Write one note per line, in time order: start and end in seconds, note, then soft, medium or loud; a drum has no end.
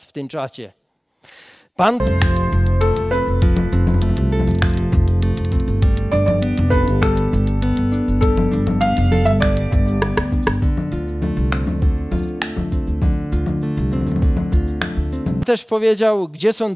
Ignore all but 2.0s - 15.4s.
2.00 2.21 F3 medium
2.00 2.82 A3 medium
2.00 3.11 C4 medium
2.00 4.32 A4 medium
2.00 2.84 C5 loud
2.07 2.44 F1 loud
2.07 closed hi-hat soft
2.07 cabasa soft
2.22 3.41 F3 medium
2.22 finger snap medium
2.22 kick loud
2.22 closed hi-hat medium
2.22 cabasa soft
2.36 closed hi-hat soft
2.52 2.90 F1 loud
2.67 closed hi-hat soft
2.67 cabasa soft
2.81 4.02 A3 medium
2.81 3.12 A4 medium
2.81 closed hi-hat medium
2.81 cabasa soft
2.97 3.18 F1 medium
2.97 closed hi-hat soft
3.11 3.71 C4 medium
3.11 3.97 B4 medium
3.11 cabasa medium
3.27 3.64 F1 medium
3.27 cabasa soft
3.42 4.61 F3 medium
3.42 kick loud
3.42 closed hi-hat medium
3.42 cabasa soft
3.57 closed hi-hat soft
3.57 low conga medium
3.72 4.10 F1 loud
3.72 5.51 C4 medium
3.72 cabasa medium
3.87 low conga medium
3.87 cabasa soft
3.94 low conga medium
4.02 5.22 A3 medium
4.02 closed hi-hat medium
4.02 low conga medium
4.02 cabasa soft
4.09 low conga soft
4.17 4.49 C2 loud
4.17 closed hi-hat soft
4.32 6.45 A4 medium
4.40 low conga medium
4.47 4.85 F1 loud
4.47 closed hi-hat soft
4.47 cabasa soft
4.51 closed hi-hat soft
4.55 closed hi-hat soft
4.59 finger snap medium
4.59 closed hi-hat soft
4.62 5.82 F3 loud
4.62 kick medium
4.62 closed hi-hat medium
4.62 cabasa soft
4.66 closed hi-hat soft
4.70 closed hi-hat soft
4.74 closed hi-hat soft
4.77 closed hi-hat soft
4.92 5.30 F1 loud
4.92 kick loud
4.92 cabasa medium
5.08 closed hi-hat soft
5.08 cabasa soft
5.23 6.42 A3 medium
5.23 closed hi-hat medium
5.23 cabasa soft
5.37 5.58 F1 medium
5.37 closed hi-hat soft
5.45 closed hi-hat soft
5.52 5.88 C4 medium
5.52 kick medium
5.52 closed hi-hat soft
5.52 cabasa medium
5.60 closed hi-hat soft
5.68 6.05 G1 medium
5.68 cabasa soft
5.82 7.01 G3 medium
5.82 kick loud
5.82 closed hi-hat medium
5.82 cabasa soft
5.97 closed hi-hat soft
6.12 6.50 G1 medium
6.12 7.92 D4 medium
6.12 6.25 D5 medium
6.12 cabasa medium
6.26 6.68 D5 medium
6.26 closed hi-hat soft
6.26 low conga medium
6.26 cabasa soft
6.42 7.61 B3 medium
6.42 closed hi-hat medium
6.42 cabasa soft
6.58 6.89 F1 loud
6.58 closed hi-hat soft
6.70 9.11 A4 medium
6.70 7.02 B4 medium
6.70 kick medium
6.70 cabasa medium
6.88 7.25 G1 loud
6.88 closed hi-hat soft
6.88 cabasa soft
7.02 8.21 G3 medium
7.02 8.19 A4 medium
7.02 finger snap medium
7.02 kick loud
7.02 closed hi-hat medium
7.02 cabasa soft
7.17 closed hi-hat soft
7.33 7.70 G1 loud
7.33 cabasa medium
7.47 closed hi-hat soft
7.47 cabasa soft
7.62 8.81 B3 medium
7.62 closed hi-hat medium
7.62 cabasa soft
7.77 7.98 G1 medium
7.77 closed hi-hat soft
7.92 8.51 D4 medium
7.92 cabasa medium
8.08 8.45 G1 medium
8.08 cabasa soft
8.21 9.41 G3 medium
8.21 8.83 A4 medium
8.21 kick loud
8.21 closed hi-hat medium
8.21 cabasa soft
8.37 closed hi-hat soft
8.37 low conga medium
8.52 8.90 G1 medium
8.52 10.32 D4 medium
8.52 cabasa medium
8.67 closed hi-hat soft
8.67 low conga medium
8.67 cabasa soft
8.81 10.01 B3 medium
8.81 9.28 F5 loud
8.81 closed hi-hat medium
8.81 cabasa soft
8.97 9.28 F1 loud
8.97 closed hi-hat soft
9.05 cabasa medium
9.12 12.62 A4 medium
9.12 low conga medium
9.25 9.65 G1 loud
9.25 9.30 E5 loud
9.25 closed hi-hat soft
9.25 cabasa soft
9.40 10.62 G3 medium
9.40 10.27 D5 loud
9.40 finger snap medium
9.40 kick loud
9.40 closed hi-hat medium
9.40 cabasa soft
9.57 closed hi-hat soft
9.72 10.10 G1 loud
9.72 kick loud
9.72 cabasa medium
9.87 cabasa soft
10.02 10.68 B3 medium
10.02 cross-stick medium
10.02 closed hi-hat medium
10.02 cabasa soft
10.17 10.38 D2 medium
10.17 cross-stick medium
10.17 closed hi-hat soft
10.32 11.52 D4 medium
10.32 kick medium
10.32 cabasa medium
10.43 10.57 G1 medium
10.43 cabasa medium
10.47 cross-stick medium
10.47 closed hi-hat soft
10.47 cabasa soft
10.53 cabasa soft
10.62 11.81 D3 medium
10.62 kick loud
10.62 cabasa soft
10.77 low conga medium
10.92 11.29 D2 medium
10.92 12.10 F4 medium
10.92 cabasa medium
11.08 cabasa soft
11.22 12.41 A3 medium
11.22 low conga medium
11.22 cabasa soft
11.37 11.67 C2 medium
11.52 12.72 C4 medium
11.52 finger snap medium
11.52 cabasa medium
11.67 12.04 D2 medium
11.67 low conga medium
11.67 cabasa soft
11.82 13.01 D3 medium
11.82 kick loud
11.82 cabasa soft
12.11 12.49 D2 medium
12.11 13.31 F4 medium
12.11 low conga medium
12.11 cabasa soft
12.18 cabasa soft
12.23 cabasa medium
12.28 cabasa soft
12.42 13.62 A3 medium
12.42 finger snap medium
12.42 cabasa soft
12.56 12.77 D2 medium
12.56 low conga medium
12.72 13.92 C4 medium
12.72 kick medium
12.72 cabasa medium
12.87 13.25 D2 medium
12.87 cabasa soft
13.02 14.21 D3 medium
13.02 kick loud
13.02 low conga medium
13.02 cabasa soft
13.32 13.69 D2 medium
13.32 14.52 F4 medium
13.32 cabasa medium
13.46 low conga medium
13.46 cabasa soft
13.62 14.81 A3 medium
13.62 cabasa soft
13.77 14.06 C2 medium
13.92 15.12 C4 medium
13.92 low conga soft
13.92 cabasa medium
13.96 low conga soft
14.01 low conga soft
14.06 14.44 D2 medium
14.06 low conga soft
14.06 cabasa soft
14.12 low conga medium
14.16 low conga medium
14.22 15.43 D3 medium
14.22 kick loud
14.22 cabasa soft
14.37 low conga medium
14.52 14.90 D2 medium
14.52 15.43 F4 medium
14.52 kick medium
14.52 cabasa medium
14.67 cabasa soft
14.82 15.43 A3 medium
14.82 finger snap medium
14.82 low conga medium
14.97 15.17 D2 medium
14.97 cabasa soft
15.12 15.43 C4 medium
15.12 cabasa medium
15.26 15.43 C2 medium
15.26 low conga medium
15.26 cabasa soft